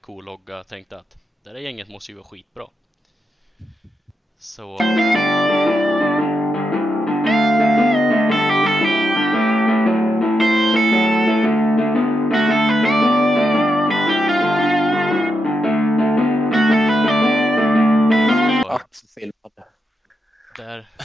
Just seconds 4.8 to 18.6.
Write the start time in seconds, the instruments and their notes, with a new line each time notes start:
Already playing: clean electric guitar A2 F#3
4.80 overdriven electric guitar C5
4.96 clean electric guitar A2 E3, overdriven electric guitar F5
5.14 clean electric guitar G2 D3, overdriven electric guitar D5
5.49 clean electric guitar G2 D3
5.66 clean electric guitar G2 E3
6.01 clean electric guitar G2 D3
6.19 clean electric guitar G2 D3
6.54 clean electric guitar G2 D3
6.72 clean electric guitar G2 E3
7.07 clean electric guitar G2 D3
7.24 clean electric guitar D3 A3, overdriven electric guitar F5
7.60 clean electric guitar D3 A3
7.78 clean electric guitar D3 B3
7.96 overdriven electric guitar D#5
8.11 clean electric guitar D3 A3
8.29 clean electric guitar G2 D3, overdriven electric guitar A4
8.50 overdriven electric guitar G4
8.63 clean electric guitar G2 D3, overdriven electric guitar A4
8.81 clean electric guitar G2 E3, overdriven electric guitar G4
9.15 clean electric guitar G2 D3
9.33 clean electric guitar A2 E3
9.68 clean electric guitar A2 E3
9.86 clean electric guitar A2 F#3
10.21 clean electric guitar A2 E3
10.40 clean electric guitar A2 E3, overdriven electric guitar C5
10.74 clean electric guitar A2 E3, overdriven electric guitar A4
10.92 clean electric guitar A2 F#3
11.27 clean electric guitar A2 E3
11.44 clean electric guitar D3 A3
11.78 clean electric guitar D3 A3
11.95 clean electric guitar D3 B3
12.31 clean electric guitar D3 A3, overdriven electric guitar F#4
12.48 clean electric guitar D3 A3, overdriven electric guitar A4
12.69 overdriven electric guitar B4
12.83 clean electric guitar D3 A3, overdriven electric guitar D5
13.02 clean electric guitar D3 B3
13.36 clean electric guitar D3 A3
13.54 clean electric guitar G2 D3
13.88 clean electric guitar G2 D3, overdriven electric guitar B4
14.07 clean electric guitar G2 E3, overdriven electric guitar G4
14.29 overdriven electric guitar F4
14.41 clean electric guitar G2 D3
14.58 clean electric guitar G2 D3
14.92 clean electric guitar G2 D3
15.10 clean electric guitar G2 E3
15.45 clean electric guitar G2 D3
15.64 clean electric guitar D3 A3
15.98 clean electric guitar D3 A3
16.17 clean electric guitar D3 B3
16.51 clean electric guitar D3 A3, overdriven electric guitar F#4
16.69 clean electric guitar D3 A3, overdriven electric guitar A4
16.89 overdriven electric guitar B4
17.04 clean electric guitar D3 A3
17.08 overdriven electric guitar D5
17.22 clean electric guitar D3 B3
17.57 clean electric guitar D3 A3
17.75 clean electric guitar D3 A3
18.10 clean electric guitar D3 A3, overdriven electric guitar B4
18.28 clean electric guitar D3 B3, overdriven electric guitar F4
18.49 overdriven electric guitar C4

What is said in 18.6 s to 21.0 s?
Ack så filmade. där,